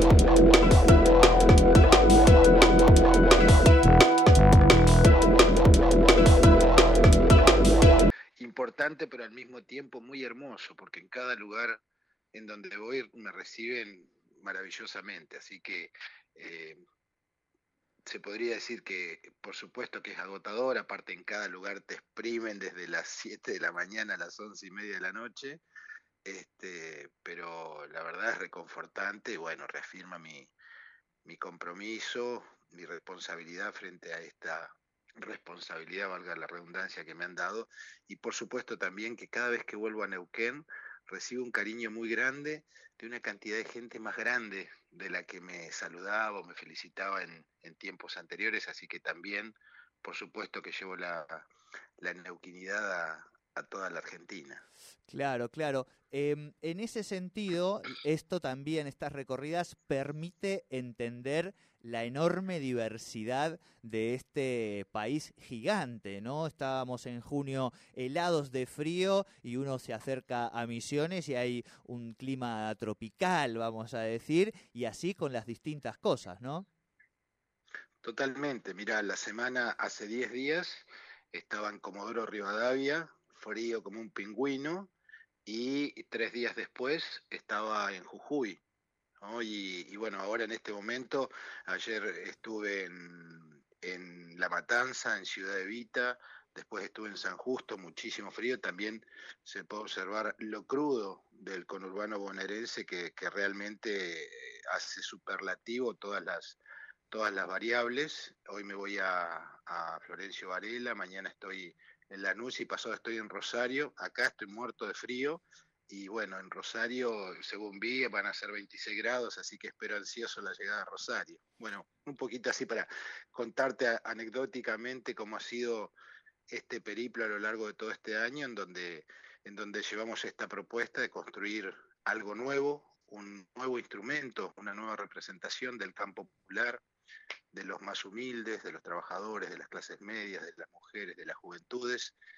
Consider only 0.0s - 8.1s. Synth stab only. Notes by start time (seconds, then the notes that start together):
Already playing: E4 B4 E5
0.62 E4 B4 E5
0.88 E4 B4 E5
1.75 E4 B4 E5
2.27 E4 B4 E5
3.40 E4 B4 E5
3.66 E4 B4 E5
5.05 E4 B4 E5
6.17 E4 B4 E5
6.43 E4 B4 E5
7.30 E4 B4 E5
7.82 E4 B4 E5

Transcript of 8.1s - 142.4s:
importante, pero al mismo tiempo muy hermoso, porque en cada lugar en donde voy me reciben maravillosamente. Así que eh, se podría decir que, por supuesto que es agotador, aparte en cada lugar te exprimen desde las 7 de la mañana a las 11 y media de la noche, este, pero la verdad es reconfortante y bueno, reafirma mi, mi compromiso, mi responsabilidad frente a esta responsabilidad, valga la redundancia que me han dado, y por supuesto también que cada vez que vuelvo a Neuquén, recibo un cariño muy grande de una cantidad de gente más grande de la que me saludaba o me felicitaba en, tiempos anteriores, así que también, por supuesto que llevo la, la neuquinidad a, a toda la Argentina. Claro, claro. Em, en ese sentido, esto también, estas recorridas, permite entender la enorme diversidad de este país gigante, ¿no? Estábamos en junio helados de frío y uno se acerca a Misiones y hay un clima tropical, vamos a decir, y así con las distintas cosas, ¿no? Totalmente. Mira, la semana hace 10 días estaba en Comodoro Rivadavia, frío como un pingüino, y tres días después estaba en Jujuy. Y, bueno, ahora en este momento, ayer estuve en, en La Matanza, en Ciudad Evita, después estuve en San Justo, muchísimo frío, también se puede observar lo crudo del conurbano bonaerense que, que realmente hace superlativo todas las todas las variables. Hoy me voy a Florencio Varela, mañana estoy en Lanús y pasado estoy en Rosario. Acá estoy muerto de frío y bueno, en Rosario, según vi, van a ser 26 grados, así que espero ansioso la llegada a Rosario. Bueno, un poquito así para contarte anecdóticamente cómo ha sido este periplo a lo largo de todo este año, en donde, en donde llevamos esta propuesta de construir algo nuevo, un nuevo instrumento, una nueva representación del campo popular, de los más humildes, de los trabajadores, de las clases medias, de las mujeres, de las juventudes,